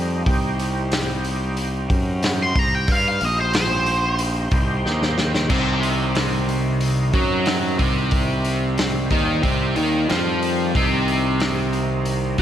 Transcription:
0.00 0.23 F2 medium
0.00 0.23 G3 medium
0.00 0.23 C4 medium
0.00 0.23 D#4 medium
0.26 1.86 C2 medium
0.26 2.86 C4 medium
0.26 2.86 D#4 medium
0.26 2.86 G4 medium
0.26 kick loud
0.26 open hi-hat medium
0.59 open hi-hat medium
0.92 snare loud
0.92 open hi-hat medium
1.24 open hi-hat medium
1.57 open hi-hat medium
1.90 2.52 F#2 loud
1.90 kick loud
1.90 open hi-hat medium
2.23 snare loud
2.23 open hi-hat medium
2.43 2.59 C6 loud
2.56 2.86 C2 medium
2.56 2.73 A#5 medium
2.56 kick loud
2.56 open hi-hat medium
2.75 2.91 G5 medium
2.87 3.19 G2 medium
2.87 3.10 E4 medium
2.87 3.10 G#4 medium
2.87 3.10 C#5 medium
2.87 kick loud
2.87 open hi-hat medium
2.91 3.06 F5 loud
3.08 5.47 D#4 medium
3.08 5.47 G4 medium
3.08 5.47 C5 medium
3.08 3.22 F5 loud
3.21 4.48 A#1 loud
3.21 open hi-hat medium
3.25 3.39 D#5 loud
3.41 3.55 C5 medium
3.53 4.19 C5 loud
3.53 snare loud
3.53 open hi-hat medium
3.86 open hi-hat medium
4.19 open hi-hat medium
4.51 4.83 C2 loud
4.51 kick loud
4.51 open hi-hat medium
4.86 5.47 D#2 loud
4.86 snare medium
5.02 snare medium
5.18 snare medium
5.35 snare medium
5.50 7.10 C2 medium
5.50 7.13 C3 medium
5.50 8.10 D#3 medium
5.50 7.13 C4 medium
5.50 8.10 C4 medium
5.50 8.10 D#4 medium
5.50 kick loud
5.50 crash loud
5.83 open hi-hat medium
6.15 snare loud
6.15 open hi-hat medium
6.49 open hi-hat medium
6.81 open hi-hat medium
7.13 7.76 F#2 loud
7.13 7.79 F#3 medium
7.13 7.79 F#4 loud
7.13 kick loud
7.13 open hi-hat medium
7.46 snare loud
7.46 open hi-hat medium
7.79 9.07 C2 medium
7.79 9.10 C3 medium
7.79 9.10 C4 medium
7.79 kick loud
7.79 open hi-hat medium
8.11 10.72 D#3 medium
8.11 10.72 G3 medium
8.11 10.72 C4 medium
8.11 kick medium
8.11 open hi-hat medium
8.45 open hi-hat medium
8.78 snare loud
8.78 open hi-hat medium
9.11 9.42 D#2 loud
9.11 9.43 D#3 medium
9.11 9.43 D#4 medium
9.11 kick loud
9.11 open hi-hat medium
9.43 9.75 C2 medium
9.43 9.75 C3 medium
9.43 9.76 C4 medium
9.43 kick medium
9.43 open hi-hat medium
9.76 10.08 D#2 medium
9.76 10.08 D#3 medium
9.76 10.09 D#4 medium
9.76 open hi-hat medium
10.09 10.72 F2 medium
10.09 10.74 F3 medium
10.09 10.75 F4 loud
10.09 snare medium
10.09 open hi-hat medium
10.42 open hi-hat medium
10.75 12.35 C2 medium
10.75 12.38 C3 medium
10.75 12.41 D#3 medium
10.75 12.39 C4 medium
10.75 12.41 C4 medium
10.75 12.41 D#4 medium
10.75 kick loud
10.75 open hi-hat medium
11.08 open hi-hat medium
11.40 snare loud
11.40 open hi-hat medium
11.73 open hi-hat medium
12.05 open hi-hat medium
12.38 open hi-hat medium

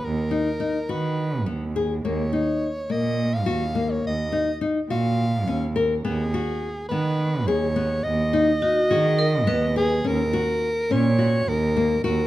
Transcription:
0.04 0.28 D#2 medium
0.04 0.92 A#4 medium
0.31 0.49 D#4 medium
0.60 0.78 D#4 medium
0.89 1.49 D#3 medium
0.89 1.24 F#4 medium
0.89 1.47 B4 medium
1.46 1.97 D#2 medium
1.46 1.64 B3 medium
1.76 1.93 G#4 medium
2.05 2.29 D#2 medium
2.05 2.22 A#3 medium
2.05 2.92 C#5 medium
2.33 2.67 D#4 medium
2.90 3.49 A#2 medium
2.90 3.25 A#3 medium
2.90 3.35 D#5 medium
3.34 3.93 F5 medium
3.46 3.97 D#2 medium
3.46 3.64 F#4 medium
3.75 4.10 A#3 medium
3.91 4.05 C#5 medium
4.04 4.29 D#2 medium
4.04 4.59 D#5 medium
4.32 4.50 D#4 medium
4.61 4.79 D#4 medium
4.90 5.50 A#2 medium
4.90 5.25 F#4 medium
4.90 5.73 F5 medium
5.48 5.98 D#2 medium
5.48 5.65 C#4 medium
5.76 5.93 A#4 medium
6.05 6.30 D#2 medium
6.05 6.22 B3 medium
6.05 6.87 G#4 medium
6.34 6.69 F#4 medium
6.89 7.49 D#3 medium
6.89 7.26 B3 medium
6.89 7.49 B4 medium
7.47 7.97 D#2 medium
7.47 7.65 G#4 medium
7.47 8.05 C#5 medium
7.76 8.11 B3 medium
8.03 8.30 D#2 medium
8.03 9.76 D#5 medium
8.33 8.51 D#4 medium
8.62 8.79 D#4 medium
8.62 8.89 F#4 medium
8.91 9.50 D#3 medium
8.91 9.25 F#4 medium
8.91 9.20 G#4 medium
9.19 9.32 A#4 medium
9.47 9.97 D#2 medium
9.47 9.65 B3 medium
9.47 10.01 B4 medium
9.76 9.94 G#4 medium
9.76 10.09 G#4 medium
10.04 10.30 D#2 medium
10.04 10.22 C#4 medium
10.04 10.94 A#4 medium
10.33 10.68 F#4 medium
10.91 11.40 A#2 medium
10.91 11.08 C#4 medium
10.91 11.50 C#5 loud
11.19 11.53 F#4 medium
11.46 11.96 D#2 medium
11.46 12.04 A#4 medium
11.77 11.94 A#3 medium
12.04 12.26 D#2 medium
12.04 12.26 F#4 medium
12.04 12.26 A#4 medium

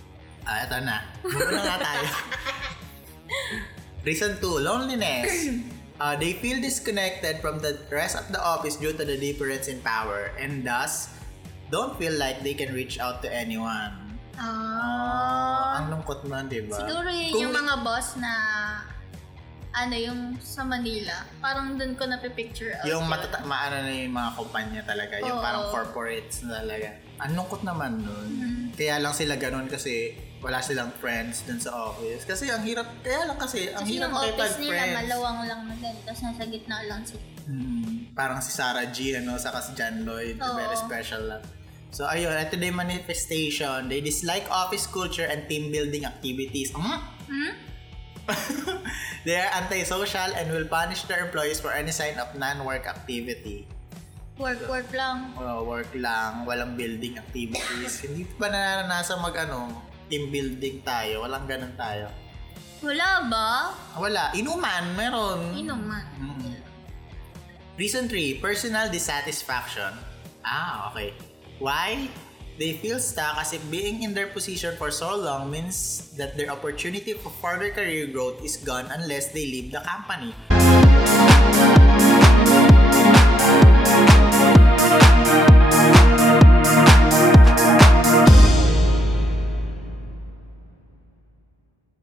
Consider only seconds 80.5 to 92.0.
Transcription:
80.50 80.81 F2 loud
80.50 80.79 F3 medium
80.50 80.80 G#3 medium
80.50 84.51 G#3 medium
80.50 80.79 C4 medium
80.50 80.80 C4 medium
80.50 80.80 F4 medium
80.50 80.80 C5 medium
80.50 80.80 G#5 loud
80.60 open hi-hat loud
80.83 81.15 G#3 loud
80.83 84.51 A#3 medium
80.83 84.51 C#4 medium
80.83 81.15 C#4 medium
80.83 81.15 F4 medium
80.83 81.15 A#4 medium
80.83 81.15 F5 loud
80.83 kick loud
81.06 open hi-hat loud
81.18 81.50 G#3 loud
81.18 81.50 C#4 medium
81.18 81.50 F4 medium
81.18 81.50 A#4 medium
81.18 81.50 F5 loud
81.29 kick loud
81.29 clap loud
81.53 81.85 G#3 medium
81.53 81.85 C#4 medium
81.53 81.85 F4 medium
81.53 81.85 A#4 medium
81.53 81.85 G5 loud
81.53 open hi-hat loud
81.76 kick loud
81.88 82.20 G#3 medium
81.88 82.20 C#4 medium
81.88 82.20 F4 medium
81.88 82.20 A#4 medium
81.88 82.20 G#5 medium
81.99 open hi-hat loud
82.22 82.43 G#3 loud
82.22 82.43 C#4 medium
82.22 82.43 F4 medium
82.22 82.43 A#4 medium
82.22 82.43 D#5 loud
82.22 kick loud
82.22 clap loud
82.46 82.66 G#3 loud
82.46 82.66 C#4 medium
82.46 82.66 F4 medium
82.46 82.66 A#4 medium
82.46 82.66 F5 loud
82.46 open hi-hat loud
82.69 83.01 G#3 loud
82.69 83.01 C#4 medium
82.69 83.01 F4 medium
82.69 83.01 A#4 medium
82.69 83.01 F5 loud
82.69 kick loud
82.92 open hi-hat loud
83.04 83.36 G#3 medium
83.04 83.36 C#4 medium
83.04 83.36 F4 medium
83.04 83.36 A#4 medium
83.04 83.36 F5 loud
83.15 kick loud
83.15 clap loud
83.39 83.71 G#3 medium
83.39 83.71 C#4 medium
83.39 83.71 F4 medium
83.39 83.71 A#4 medium
83.39 83.71 G5 loud
83.39 open hi-hat loud
83.62 kick loud
83.74 84.06 G#3 medium
83.74 84.06 C#4 medium
83.74 84.06 F4 medium
83.74 84.06 A#4 medium
83.74 84.06 G#5 medium
83.85 open hi-hat loud
84.08 84.29 G#3 loud
84.08 84.29 C#4 medium
84.08 84.29 F4 medium
84.08 84.29 A#4 medium
84.08 84.29 D#5 loud
84.08 kick loud
84.08 clap loud
84.32 84.52 G#3 loud
84.32 84.52 C#4 medium
84.32 84.52 F4 medium
84.32 84.52 A#4 medium
84.32 84.52 F5 loud
84.32 open hi-hat loud
84.55 88.23 D#3 medium
84.55 84.87 A#3 loud
84.55 88.23 D#4 medium
84.55 84.87 D#4 medium
84.55 88.23 F4 medium
84.55 84.87 F4 medium
84.55 88.23 A#4 medium
84.55 84.87 D#5 medium
84.55 84.87 F5 loud
84.55 kick loud
84.78 open hi-hat loud
84.90 85.22 A#3 loud
84.90 85.22 D#4 medium
84.90 85.22 F4 medium
84.90 85.22 D#5 medium
84.90 85.22 F5 loud
85.01 kick loud
85.01 clap loud
85.25 85.57 A#3 medium
85.25 85.57 D#4 medium
85.25 85.57 F4 medium
85.25 85.57 D#5 medium
85.25 85.57 G5 loud
85.25 open hi-hat loud
85.48 kick loud
85.60 85.92 A#3 medium
85.60 85.92 D#4 medium
85.60 85.92 F4 medium
85.60 85.92 D#5 medium
85.60 85.92 G#5 medium
85.71 open hi-hat loud
85.95 86.15 A#3 loud
85.95 86.15 D#4 medium
85.95 86.15 F4 medium
85.95 86.15 D#5 medium
85.95 86.15 F5 loud
85.95 kick loud
85.95 clap loud
86.18 86.38 A#3 loud
86.18 86.38 D#4 medium
86.18 86.38 F4 medium
86.18 86.38 D#5 medium
86.18 86.38 F5 loud
86.18 open hi-hat loud
86.41 86.73 A#3 loud
86.41 86.73 D#4 medium
86.41 86.73 F4 medium
86.41 86.73 D#5 medium
86.41 86.73 F5 loud
86.41 kick loud
86.64 open hi-hat loud
86.76 87.08 A#3 loud
86.76 87.08 D#4 medium
86.76 87.08 F4 medium
86.76 87.08 D#5 medium
86.76 87.08 F5 loud
86.88 kick loud
86.88 clap loud
87.11 87.43 A#3 medium
87.11 87.43 D#4 medium
87.11 87.43 F4 medium
87.11 87.43 D#5 medium
87.11 87.43 G5 loud
87.11 open hi-hat loud
87.34 kick loud
87.46 87.78 A#3 medium
87.46 87.78 D#4 medium
87.46 87.78 F4 medium
87.46 87.78 D#5 medium
87.46 87.78 G#5 medium
87.46 clap soft
87.57 open hi-hat loud
87.81 88.01 A#3 loud
87.81 88.01 D#4 medium
87.81 88.01 F4 medium
87.81 88.01 D#5 medium
87.81 88.01 F5 loud
87.81 kick loud
87.81 clap loud
88.04 88.24 A#3 loud
88.04 88.24 D#4 medium
88.04 88.24 F4 medium
88.04 88.24 D#5 medium
88.04 88.24 F5 loud
88.04 open hi-hat loud
88.27 88.49 G#1 medium
88.27 88.45 G#3 medium
88.27 88.45 C4 medium
88.27 88.45 D#4 medium
88.27 88.45 C5 medium
88.27 88.45 D#5 loud
88.27 kick loud
88.27 crash medium
88.27 impact medium

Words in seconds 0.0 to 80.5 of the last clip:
Ah, eto na. Muna nga tayo. Reason 2, loneliness. Uh, they feel disconnected from the rest of the office due to the difference in power and thus don't feel like they can reach out to anyone. Ah. Ang lungkot nun, di ba? Siguro yun Kung- yung mga boss na ano yung sa Manila. Parang doon ko napipicture out Yung yun. matata- maano na yung mga kumpanya talaga, yung Oo. parang corporates na talaga. Ang lungkot naman nun. Mm-hmm. Kaya lang sila ganun kasi wala silang friends dun sa office. Kasi ang hirap, kaya lang kasi, ang Kasi hirap yung office nila makipag-friends. malawang lang na ganito. Tapos nasa gitna lang sila. Hmm, parang si Sarah G, ano, saka si John Lloyd, Oo. very special lang. So, ayun, ito na yung manifestation. They dislike office culture and team building activities. Hmm? Hmm? They are antisocial and will punish their employees for any sign of non-work activity. Work, work lang. Uh, work lang, walang building activities. Hindi pa naranasan mag, ano, team building tayo. Walang ganun tayo. Wala ba? Wala. Inuman, meron. Inuman. Mm. Reason 3, personal dissatisfaction. Ah, okay. Why? They feel stuck as if being in their position for so long means that their opportunity for further career growth is gone unless they leave the company,